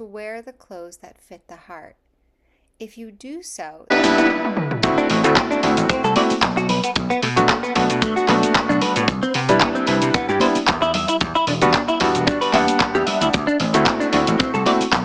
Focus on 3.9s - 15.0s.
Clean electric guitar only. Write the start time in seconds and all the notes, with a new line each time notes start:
3.92 B3
4.18 B3
4.98 D4
5.10 C4
5.24 A3
5.36 C4
5.51 D4
5.63 D4
5.90 C4
6.04 A4
6.17 D5
6.57 F#4
6.69 B4
6.84 B3
7.10 B3
7.22 A3
7.36 F#3
7.49 A3
7.63 B3
7.75 B3
8.02 A3
8.16 F#4
8.29 B4
8.69 D4
8.82 B4
8.96 B3
9.23 C4
9.35 B3
9.49 G3
9.61 B3
9.75 C4
9.88 C4
10.15 B3
10.29 G4
10.41 C5
10.82 E4
10.95 E5
11.09 E4
11.35 E4
11.48 D4
11.62 B3
11.74 D4
11.88 E4
12.01 E4
12.27 D4
12.41 B4
12.54 E5
12.95 G4
13.06 E5
13.21 E4
13.47 D4
13.60 C4
13.74 A3
13.86 C4
14.00 D4
14.12 D4
14.39 C4
14.54 A4
14.66 D5